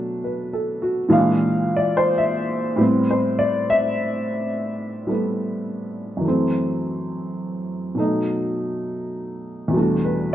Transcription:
Already playing: B2 F#3 A3 D4 B4
0.24 B4
0.53 A4
0.82 F#4
1.09 A#2 E3 G#3 D4 F5
1.76 D5
1.97 C5
2.18 E5
2.76 A2 G3 B3
2.81 C4
3.11 C5
3.39 D5
3.70 E5
5.07 G3 A3 B3
6.17 F#2 E3
6.25 A3 C4
7.95 B2 F#3 A3
7.99 D#4
9.68 E2 B2
9.73 G3 A3 D4
9.80 F#4
10.04 B4

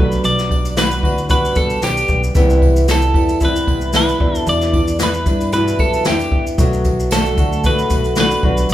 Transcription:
Already playing: B1 F#3 B3 D4 F#4 B4
0.00 B2 G3
0.12 shaker
0.23 B1 F#3 D5, tambourine, shaker
0.39 snare, shaker
0.49 D4, kick, tambourine
0.65 tambourine, shaker
0.76 G3 B3 D4 F#4 B4, snare, tambourine, shaker
0.91 shaker
1.03 D2 B3 D4 E4 F#4, kick, tambourine
1.18 shaker
1.29 B2 G3 B3 D4 F#4 B4, kick, tambourine, shaker
1.45 tambourine, shaker
1.55 C2 B3 A4, kick, tambourine, shaker
1.70 tambourine, shaker
1.81 B1 G3 B3 D4 G4, snare, tambourine, shaker
1.97 tambourine, shaker
2.08 B1 B3, kick, shaker
2.23 shaker
2.34 C2 C3 E3 G3 B3 E4, kick, tambourine, shaker
2.50 shaker
2.60 E4, kick, tambourine
2.76 tambourine, shaker
2.87 E3 G3 B3 E4, snare, tambourine, shaker
2.91 A4
3.02 shaker
3.13 E2 G3 B3 E4 G4, kick, tambourine
3.29 tambourine, shaker
3.40 C3 E3 G3 B3 E4, kick, tambourine, shaker
3.45 B4
3.56 tambourine, shaker
3.67 C2 B3, kick, tambourine
3.81 shaker
3.93 E3 G3 B3 E4 B4, snare, tambourine, shaker
4.09 tambourine, shaker
4.19 E2 B2 E3 G3 B3 D4 E4, kick
4.35 A4, shaker
4.47 E2 B3 D5, tambourine, shaker
4.61 snare, shaker
4.73 E3 G3 D4 E4, kick, tambourine
4.88 tambourine, shaker
4.99 E3 G3 B3 D4 E4, snare, tambourine, shaker
5.03 B4
5.14 shaker
5.26 G2 E3 G3 D4 E4 G4, kick, tambourine, shaker
5.41 tambourine, shaker
5.52 E2 B2 E3 G3 D4 E4 B4, tambourine, shaker
5.68 shaker
5.78 F#2 B3 A4, kick, tambourine
5.93 tambourine, shaker
6.05 E2 E3 G3 D4 E4 G4, snare, tambourine, shaker
6.19 tambourine, shaker
6.31 E2 B3, kick
6.47 shaker
6.58 B1 B2 F#3 A3 D4 F#4, kick, tambourine, shaker
6.73 shaker
6.85 D4, kick, tambourine, shaker
7.00 shaker
7.10 F#3 A3 A4, snare, tambourine, shaker
7.14 A3 D4 F#4
7.26 shaker
7.37 D2 A3 D4 F#4, kick, tambourine, shaker
7.53 shaker
7.63 B2 F#3 A3 D4 F#4 B4, kick, tambourine, shaker
7.79 shaker
7.89 B1 A3, kick, tambourine, shaker
8.04 tambourine, shaker
8.16 F#3 A3 D4, snare, tambourine, shaker
8.20 D4 F#4 B4
8.31 tambourine, shaker
8.43 B1 B2 F#3 G3 B3 D4 F#4, kick
8.57 shaker
8.69 B1 F#3, tambourine, shaker

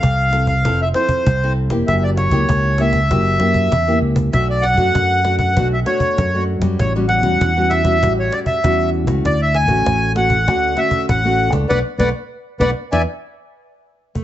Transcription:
Already playing: C4 A4 F5
0.03 C2 C3, cajon bass, cajon slap
0.33 C4 E4 A4, cajon slap
0.47 F5, cajon bass
0.64 F1 F3 C4 E4 A4, cajon bass, cajon slap
0.82 E5
0.94 C4 E4 A4 C5, cajon slap
1.09 cajon bass
1.26 C2 C3, cajon bass, cajon slap
1.43 C4 E4 A4
1.56 cajon slap
1.67 E1 A#3 E4 G4, cajon bass, cajon slap
1.87 F#1 F#3 E5, cajon bass, cajon slap
2.03 D5
2.17 C#5, cajon slap
2.29 C#2 A#3 E4 G4, cajon bass
2.49 C#2 C#3, cajon bass, cajon slap
2.78 A#3 E4 G4 E5, cajon slap
2.93 cajon bass
3.10 F#1 F#3 A#3 E4 G4, cajon bass, cajon slap
3.27 cajon slap
3.40 F#2 A#3 E4 G4, cajon slap
3.54 cajon bass
3.72 E2 C#3, cajon bass, cajon slap
3.88 A#3 E4 G4, cajon slap
4.01 C#2, cajon slap
4.16 cajon bass, cajon slap
4.32 B1 B2 A3 D4 F#4 E5, cajon bass, cajon slap
4.50 D5
4.62 F#5, cajon slap
4.74 F#2 A3 D4 F#4, cajon bass
4.94 F#2, cajon bass, cajon slap
5.24 A3 D4 F#4, cajon slap
5.38 F#5, cajon bass
5.56 B1 B2 A3 D4 F#4, cajon bass, cajon slap
5.73 E5, cajon slap
5.86 A3 D4 F#4 C#5, cajon slap
6.00 cajon bass
6.18 F#2, cajon bass, cajon slap
6.34 A3 D4 F#4
6.48 cajon slap
6.59 F#2 G3 C#4 F#4, cajon bass, cajon slap
6.79 A1 A2 C#5, cajon bass, cajon slap
6.96 G3 C#4 F#4
7.08 G3 C#4 F#4 F#5, cajon slap
7.20 E2 G3 C#4 F#4, cajon bass
7.41 E2 E3, cajon bass, cajon slap
7.56 G3 C#4 F#4
7.70 E5, cajon slap
7.84 G3 C#4 F#4, cajon bass
8.02 A1 A2 G3 C#4 F#4, cajon bass, cajon slap
8.19 C#5
8.32 D5, cajon slap
8.46 E5, cajon bass
8.63 E2 E3 G3 C#4 F#4, cajon bass, cajon slap
8.93 cajon slap
9.04 C#2 A3 C#4 F#4, cajon bass, cajon slap
9.25 D2 D3 D5, cajon bass, cajon slap
9.42 E5
9.54 G#5, cajon slap
9.65 A1 A3 C#4 F#4, cajon bass
9.86 A1 A2, cajon bass, cajon slap
10.15 A3 C#4 F#4 F#5, cajon slap
10.30 cajon bass
10.47 D2 D3 A3 C#4 F#4, cajon bass, cajon slap
10.76 A3 C#4 F#4 E5, cajon slap
10.91 cajon bass
11.08 A1 A2 F#5, cajon bass, cajon slap
11.25 A3 C#4 F#4
11.50 C#2 D4 A4 C#5, cajon bass, cajon slap
11.69 B1 A3 B3 D4 B4 D5 F#5, cajon bass, cajon slap
11.98 B1 A3 B3 D4 B4 D5 F#5, cajon bass, cajon slap
12.60 B1 A3 B3 D4 B4 D5 F#5, cajon bass, cajon slap
12.92 E2 B3 D4 E4 D5 E5 G#5, cajon bass, cajon slap
14.15 A3, cajon bass

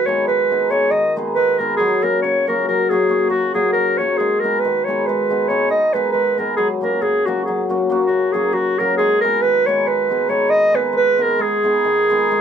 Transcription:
Already playing: D#3
0.06 G#3 B3 D#4 G#4 C#5
0.28 G#3 B4
0.51 G#3 B3 D#4 G#4
0.70 G#3 B3 D#4 G#4 C#5
0.91 D#3 D#5
1.16 G#3 B3 D#4 G#4
1.34 G#3 B4
1.58 G#3 B3 D#4 G#4 A#4
1.77 F#3 G#4
2.02 F#3 A#3 C#4 F#4 A#4
2.22 C#3 C#5
2.47 F#3 A#3 C#4 F#4 A#4
2.68 F#3 A#4
2.90 F#3 A#3 C#4 F#4 G#4
3.09 F#3 A#3 C#4 F#4
3.29 C#3 F#4
3.54 F#3 A#3 C#4 F#4 G#4
3.73 F#3 A#4
3.98 F#3 A#3 C#4 F#4 C#5
4.18 G#3 G#4
4.40 G#3 A#4
4.44 B3 D#4 G#4
4.60 B4
4.65 D#3
4.85 G#3 B3 D#4 C#5
4.90 G#4
5.07 G#3 B4
5.30 G#3 B3 D#4 G#4
5.48 G#3 B3 D#4 G#4 C#5
5.69 D#3 D#5
5.93 G#3 B3 D#4 G#4 B4
6.12 G#3 B4
6.38 G#3 B3 D#4 G#4 A#4
6.57 F#3 G#4
6.81 F#3 A#3 C#4 F#4 A#4
7.02 C#3 G#4
7.25 F#3 A#3 C#4 F#4
7.45 F#3 G#4
7.69 F#3 A#3 C#4 F#4
7.90 F#3 A#3 C#4 F#4
8.07 C#3 F#4
8.32 F#3 A#3 C#4 F#4 G#4
8.53 F#3 F#4
8.79 F#3 A#3 C#4 F#4 A#4
8.97 G#3 G#4
9.21 G#3 B3 A#4
9.25 D#4 G#4
9.41 D#3 B4
9.66 G#3 B3 D#4 G#4 C#5
9.87 G#3 B4
10.09 G#3 B3 D#4 G#4
10.28 G#3 B3 D#4 G#4 C#5
10.48 D#3 D#5
10.72 G#3 B3 D#4 G#4 B4
10.93 G#3 B4
11.18 G#3 B3 D#4 G#4
11.22 A#4
11.39 G#3 G#4
11.64 G#3 B3 D#4 G#4
11.85 D#3
12.10 G#3 B3 D#4 G#4
12.31 G#3

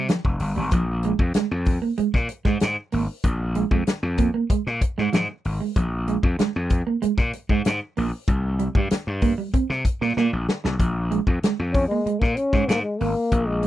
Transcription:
0.09 F3, snare, closed hi-hat
0.25 F1, muted clean electric guitar stroke, kick
0.40 G1, open hi-hat
0.56 G#1 G3
0.71 A#1 F3, kick, closed hi-hat
1.03 G#3, closed hi-hat
1.19 F2, muted clean electric guitar stroke, kick
1.34 G#3, muted slap bass stroke, snare, closed hi-hat
1.51 F2
1.65 muted clean electric guitar stroke, kick, open hi-hat
1.82 A#3
1.98 G#3, muted slap bass stroke, closed hi-hat
2.14 A#2, kick, snare
2.29 muted clean electric guitar stroke, closed hi-hat
2.45 G#2 G#3, kick, snare
2.60 G#2, snare, closed hi-hat
2.92 G#1 A#3, open hi-hat
3.24 A#1, kick, closed hi-hat
3.40 muted clean electric guitar stroke
3.55 G#3, closed hi-hat
3.71 F2 G#3, kick
3.87 muted slap bass stroke, muted clean electric guitar stroke, snare, closed hi-hat
4.03 F2
4.18 A#3, kick, closed hi-hat
4.34 A#3
4.50 G#3, muted slap bass stroke, kick, closed hi-hat
4.66 A#2, muted clean electric guitar stroke, snare
4.81 kick, closed hi-hat
4.98 G#2 G#3, snare
5.13 G#2 F3, snare, closed hi-hat
5.29 muted clean electric guitar stroke
5.45 G#1, open hi-hat
5.60 G#3
5.76 A#1 F3, kick, closed hi-hat
6.08 G#3, closed hi-hat
6.23 F2, muted clean electric guitar stroke, kick
6.39 G#3, muted slap bass stroke, snare, closed hi-hat
6.56 F2
6.70 muted clean electric guitar stroke, kick, closed hi-hat
6.87 A#3
7.02 G#3, muted slap bass stroke, closed hi-hat
7.18 A#2, kick, snare
7.33 muted clean electric guitar stroke, closed hi-hat
7.49 G#2 G#3, kick
7.65 G#2, snare, closed hi-hat
7.97 A#1 A#3, open hi-hat
8.28 C2, kick, closed hi-hat
8.44 muted clean electric guitar stroke
8.59 G3, closed hi-hat
8.75 G2 G3, kick
8.91 muted clean electric guitar stroke, muted slap bass stroke, snare, closed hi-hat
9.07 G2
9.21 A#3, kick, open hi-hat
9.38 G3
9.54 C4, muted slap bass stroke, kick, closed hi-hat
9.70 C3, muted clean electric guitar stroke, snare
9.85 kick, closed hi-hat
10.01 A#2 A#3, snare
10.17 A#2 A#3, snare
10.32 A#1, muted clean electric guitar stroke
10.49 snare
10.64 C2 G3, snare
10.79 A#1 F3, kick, closed hi-hat
11.11 G#3, closed hi-hat
11.27 F2, muted clean electric guitar stroke, kick
11.43 G#3, muted slap bass stroke, snare, closed hi-hat
11.59 F2
11.73 C#4, muted clean electric guitar stroke, kick, open hi-hat
11.88 G#3 A#3
12.06 G#3, muted slap bass stroke, closed hi-hat
12.19 A#2 A#3, kick, snare
12.36 C#4, muted clean electric guitar stroke, closed hi-hat
12.53 G#2 G#3, kick, snare
12.68 G#2 A#3, snare, closed hi-hat
12.83 G#3
13.00 G#1 A#3, open hi-hat
13.32 A#1, kick, closed hi-hat
13.47 G#3, muted clean electric guitar stroke
13.63 G#3, closed hi-hat

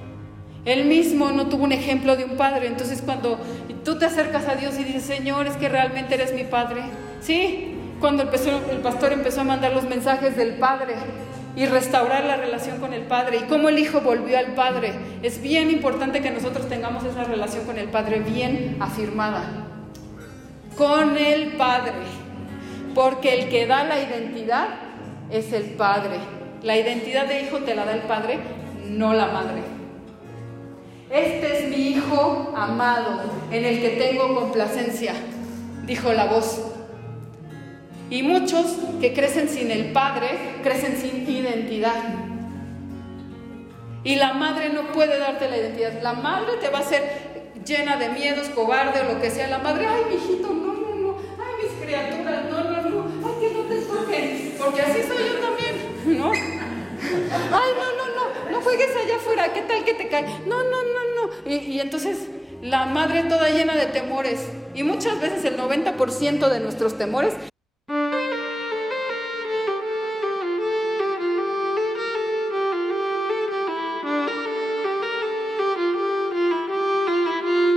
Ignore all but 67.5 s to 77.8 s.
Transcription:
67.90 D4
68.12 C5
68.32 A#4
68.71 A4
68.91 C5
69.09 A#4
69.47 A4
69.68 G4
69.84 A4
70.22 G4
70.43 F4
70.61 A4
71.00 G4
71.20 F4
71.38 G4
71.77 A4
71.98 A#4
72.15 A4
72.53 G4
72.72 F4
72.90 G4
73.29 A4
73.51 G4
73.67 E4
74.05 D4
74.27 A#4
74.45 A4
74.84 G4
75.02 A#4
75.21 A4
75.59 G4
75.78 F4
75.96 G4
76.34 F4
76.51 E4
76.69 G4
77.07 F4
77.26 E4
77.43 F4

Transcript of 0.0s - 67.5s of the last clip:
Él mismo no tuvo un ejemplo de un padre. Entonces cuando tú te acercas a Dios y dices, Señor, es que realmente eres mi padre. Sí, cuando empezó, el pastor empezó a mandar los mensajes del Padre y restaurar la relación con el Padre y cómo el Hijo volvió al Padre. Es bien importante que nosotros tengamos esa relación con el Padre bien afirmada. Con el Padre. Porque el que da la identidad es el Padre. La identidad de hijo te la da el Padre, no la madre. Este es mi Hijo amado, en el que tengo complacencia, dijo la voz. Y muchos que crecen sin el padre, crecen sin identidad. Y la madre no puede darte la identidad. La madre te va a hacer llena de miedos, cobarde o lo que sea. La madre, ay, mijito, no, no, no. Ay, mis criaturas, no, no, no. Ay, que no te toquen. Porque así soy yo también, ¿no? Ay, no, no, no. No juegues allá afuera. ¿Qué tal que te cae? No, no, no, no. Y entonces la madre toda llena de temores. Y muchas veces el 90% de nuestros temores